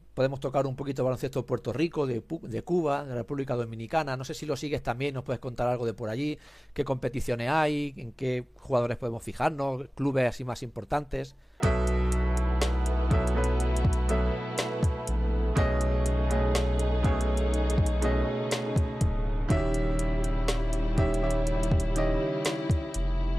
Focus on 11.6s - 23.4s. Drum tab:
HH |x--x--x--x--x--x--x-x-x-x-x-x-x-----x--x--x-----|x--x--x--x--x--x--x-x-x-x-x-x-x-----x--x--x-----|x--x--x--x--x--x--x-x-x-x-x-x-x-----x--x--x-----|
SD |------------o-----------------------o-----------|------------o-----------------------o-----------|------------o-----------------------o-----------|
BD |o-----------------o--------o-----------o--------|o-----------------o--------o-----------o--o-----|o-----------------o--------o-----------o--------|